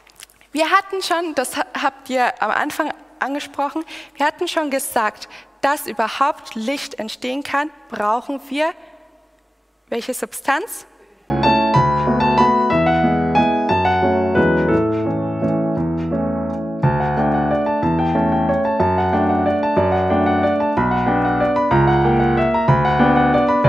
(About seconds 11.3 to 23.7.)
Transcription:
Already playing: C#2 A3 C#4 E4 G#5
11.43 A3 C#4 E4 A5
11.74 D2 B5
12.07 A3 B3 F#4
12.20 A5
12.38 A3 B3 F#4 B5
12.70 E2 E5
12.86 F#5
13.03 G#3 B3 E4
13.35 G#3 B3 E4 G#5
13.69 F#2 A5
13.85 F#5
14.02 F#3 A3 C#4
14.35 E2 F#3 G#3 C#4 B4
14.68 A2 A4
15.05 E3 A3 C#4
15.42 E3 A3 C#4
15.77 E2
16.11 E3 A3 C#4
16.83 D2 A5
17.00 F#5
17.17 A3 D4 G5
17.34 F#5
17.51 D5
17.66 A5
17.82 E2 A5
17.99 G5
18.15 A3 C#4 A5
18.32 G5
18.49 C#5
18.65 A5
18.80 F#2 A5
18.98 F#5
19.13 A3 D4 G5
19.29 F#5
19.46 D5
19.63 A5
19.77 F#2 D5
19.92 F#5
20.10 A3 D4 G5
20.26 F#5
20.43 D5
20.60 A5
20.77 B1 B5
20.91 F#5
21.06 B3 D4 G5
21.25 F#5
21.40 D5
21.56 B5
21.71 C#2 A#5
21.87 F#5
22.04 A#3 G5
22.20 F#5
22.37 E5
22.54 A#5
22.68 D2 B5
22.85 F#5
22.99 B3 D4 G5
23.16 F#5
23.34 D5
23.48 B5
23.64 D2 D5

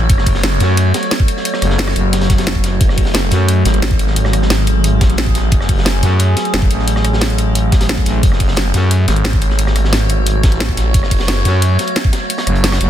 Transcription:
Already playing: F#3 A3 C#5
0.09 F#1, kick, closed hi-hat
0.18 cross-stick, snare
0.26 kick, closed hi-hat, open hi-hat
0.34 snare
0.43 snare, closed hi-hat
0.60 F#2, snare, closed hi-hat
0.77 closed hi-hat
0.94 snare, closed hi-hat
1.03 closed hi-hat
1.11 snare, closed hi-hat
1.20 kick
1.28 closed hi-hat
1.37 snare
1.45 closed hi-hat
1.53 cross-stick, snare
1.62 F#1, cross-stick, closed hi-hat
1.70 snare
1.78 snare, closed hi-hat
1.88 cross-stick, snare
1.96 F#1, closed hi-hat
2.13 snare, closed hi-hat
2.21 snare, closed hi-hat
2.30 kick, snare, closed hi-hat
2.38 snare, closed hi-hat
2.47 snare, closed hi-hat
2.55 kick
2.63 snare, closed hi-hat
2.81 F#1 G#4, kick, closed hi-hat
2.89 cross-stick, snare
2.98 kick, closed hi-hat, open hi-hat
3.06 snare
3.14 snare, closed hi-hat
3.31 F#2, snare, closed hi-hat
3.48 closed hi-hat
3.65 G#1, snare, closed hi-hat
3.74 closed hi-hat
3.82 snare, closed hi-hat
3.91 kick
3.99 closed hi-hat
4.07 snare
4.16 closed hi-hat
4.25 cross-stick, snare
4.33 cross-stick, closed hi-hat
4.42 snare
4.50 snare, closed hi-hat
4.67 closed hi-hat
4.84 closed hi-hat
5.01 A1, kick, snare, closed hi-hat
5.10 closed hi-hat
5.18 snare, closed hi-hat
5.27 kick
5.35 A1, snare, closed hi-hat
5.52 F#1, kick, closed hi-hat
5.61 cross-stick, snare
5.69 kick, closed hi-hat, open hi-hat
5.78 snare
5.85 snare, closed hi-hat
6.03 F#2, snare, closed hi-hat
6.19 closed hi-hat
6.37 snare, closed hi-hat
6.45 closed hi-hat
6.54 F#1, snare, closed hi-hat
6.62 kick
6.70 A1, closed hi-hat
6.79 snare
6.88 closed hi-hat
6.96 cross-stick, snare
7.04 cross-stick, closed hi-hat
7.13 snare
7.21 snare, closed hi-hat
7.30 closed hi-hat
7.38 closed hi-hat
7.55 closed hi-hat
7.72 kick, snare, closed hi-hat
7.81 snare, closed hi-hat
7.89 snare, closed hi-hat
7.98 kick, closed hi-hat
8.06 A1, snare, closed hi-hat
8.23 F#1 C#5, kick, closed hi-hat
8.32 cross-stick, snare
8.40 kick, closed hi-hat, open hi-hat
8.48 snare
8.56 snare, closed hi-hat
8.74 F#2, snare, closed hi-hat
8.91 closed hi-hat
9.08 G#1, snare, closed hi-hat
9.16 closed hi-hat
9.24 snare, closed hi-hat
9.33 kick
9.41 closed hi-hat
9.50 snare
9.58 closed hi-hat
9.67 cross-stick, snare
9.76 cross-stick, closed hi-hat
9.84 snare
9.93 snare, closed hi-hat
10.09 closed hi-hat
10.26 closed hi-hat
10.43 A1, kick, snare, closed hi-hat
10.52 closed hi-hat
10.60 snare, closed hi-hat
10.69 kick
10.77 A1, snare, closed hi-hat
10.94 F#1, kick, closed hi-hat
11.03 cross-stick, snare
11.11 kick, closed hi-hat, open hi-hat
11.19 snare
11.28 snare, closed hi-hat
11.45 F#2, snare, closed hi-hat
11.62 closed hi-hat
11.79 snare, closed hi-hat
11.88 closed hi-hat
11.96 snare, closed hi-hat
12.04 kick
12.13 snare, closed hi-hat
12.30 closed hi-hat
12.38 cross-stick, snare, closed hi-hat
12.47 F#1, cross-stick, closed hi-hat
12.56 closed hi-hat
12.64 snare, closed hi-hat
12.72 cross-stick, snare, closed hi-hat
12.81 F#1, closed hi-hat

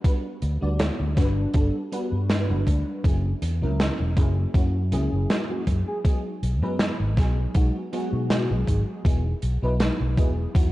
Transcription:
0.04 G3 B3 D4 F#4 B4, kick, closed hi-hat
0.42 D2, closed hi-hat
0.61 D2 G3 B3 D4 F#4 D5
0.79 snare, closed hi-hat
1.00 D2
1.16 G1 G3 B3 D4 F#4 B4, kick, snare, closed hi-hat
1.54 G1 G3 B3 D4 F#4 A4, kick, closed hi-hat
1.92 G3 B3 D4 F#4 B4, closed hi-hat
2.12 G2
2.30 D4, snare, closed hi-hat
2.49 G1 G3 B3 D4 F#4 B4
2.67 D2, kick, closed hi-hat
3.04 F#1 F#3 A#3 C#4 E4 G#4, kick, closed hi-hat
3.42 E2, closed hi-hat
3.62 C#2 F#3 A#3 C#4 E4 A#4
3.80 snare, closed hi-hat
4.00 E1
4.17 F#1 F#3 A#3 C#4 E4 G#4, kick, closed hi-hat
4.54 F#2 F#3 A#3 C#4 E4 F#4, kick, closed hi-hat
4.92 C#2 F#3 A#3 C#4 E4 G#4, closed hi-hat
5.12 F#1
5.30 F#4, snare, closed hi-hat
5.49 F#3 A#3 C#4 E4 F#4 G#4
5.67 F#2, kick, closed hi-hat
5.87 G#4
6.04 F#3 G#3 B3 D#4 G#4, kick, closed hi-hat
6.43 B1, closed hi-hat
6.62 F#2 F#3 G#3 B3 D#4 B4
6.79 snare, closed hi-hat
7.00 G#1
7.17 B1 F#3 G#3 B3 D#4 G#4, kick, snare, closed hi-hat
7.55 B1 F#3 G#3 B3 D#4 F#4, kick, closed hi-hat
7.92 F#3 G#3 B3 D#4 F#4 G#4, closed hi-hat
8.13 B2
8.30 snare, closed hi-hat
8.50 B1 F#3 G#3 B3 D#4 G#4
8.68 G#1, kick, closed hi-hat
9.05 E1 F#3 B3 D#4 E4 G#4, kick, closed hi-hat
9.42 B1, closed hi-hat
9.62 B1 F#3 B3 D#4 E4 B4
9.80 snare, closed hi-hat
10.00 B1
10.17 E1 F#3 B3 D#4 E4 G#4, kick, closed hi-hat
10.54 E2 F#3 B3 D#4 E4 F#4, kick, closed hi-hat

